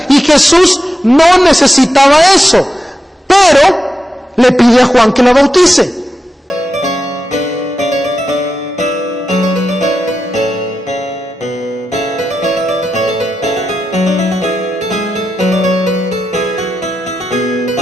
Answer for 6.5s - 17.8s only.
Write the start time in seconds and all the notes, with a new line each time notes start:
Already playing: E3 C#4 C#5
6.74 D5
6.83 C#3 C#5
7.31 D3 D4 B4
7.78 C#3 D5
7.92 C#5
8.05 D5
8.18 E5
8.28 D3 D5
8.78 E3 D4 E5
9.28 F#3 C#4 A4
9.43 C#5
9.56 B4
9.69 D5
9.81 E3 D4 C#5
10.08 B4
10.34 A2 C#4 A4
10.87 C#3
11.41 B2
11.92 C#3 E4 A4
12.19 B4
12.31 D5
12.42 E3 C#5
12.57 E5
12.69 D5
12.83 B4
12.94 A2 C#5
13.08 A4
13.20 B4
13.43 C#3 E4 A4
13.57 F#4
13.69 G#4
13.93 F#3 F#4
14.06 D4
14.19 E4
14.32 F#4
14.42 E3 G#4
14.81 A4
14.90 G#3 E4 G#4
15.15 A4
15.39 F#3 B4
15.52 D5
15.64 C#5
15.87 B4
16.12 A4
16.33 E3 E4 G#4
16.58 F#4
16.82 E4
17.06 E4
17.20 F#4
17.31 B2 G#4
17.68 B4
17.77 C#3 F4